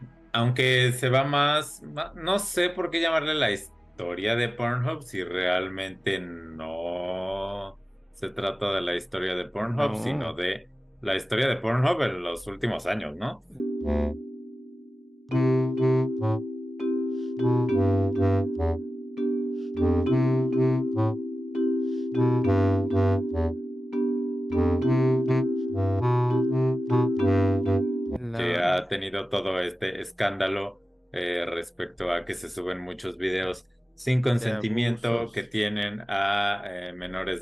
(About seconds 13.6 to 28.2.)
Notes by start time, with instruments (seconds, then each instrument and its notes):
13.83 bass clarinet D2
15.31 bass clarinet C3, marimba C4 E4 G4
15.77 bass clarinet C3, marimba C4 E4 G4
16.21 bass clarinet A2
16.80 marimba C4 E4 G4
17.39 bass clarinet B2, marimba C4 E4 G4
17.69 bass clarinet G2, marimba B3 D4 G4
18.15 bass clarinet G2, marimba B3 D4 G4
18.58 bass clarinet E2
19.17 marimba B3 D4 G4
19.77 bass clarinet F2, marimba B3 D4 G4
20.06 bass clarinet C3, marimba C4 E4 G4
20.53 bass clarinet C3, marimba C4 E4 G4
20.96 bass clarinet A2
21.55 marimba C4 E4 G4
22.14 bass clarinet B2, marimba C4 E4 G4
22.44 bass clarinet G2, marimba B3 D4 G4
22.90 bass clarinet G2, marimba B3 D4 G4
23.33 bass clarinet E2
23.93 marimba B3 D4 G4
24.52 bass clarinet F2, marimba B3 D4 G4
24.82 bass clarinet C3, marimba C4 E4 G4
25.28 bass clarinet C3, marimba C4 E4 G4
25.71 bass clarinet G2
26.01 bass clarinet B2
26.30 marimba C4 E4 G4
26.47 bass clarinet C3
26.90 bass clarinet B2, marimba C4 E4 G4
27.19 bass clarinet G2, marimba B3 D4 G4
27.66 bass clarinet G2, marimba B3 D4 G4
28.09 bass clarinet D2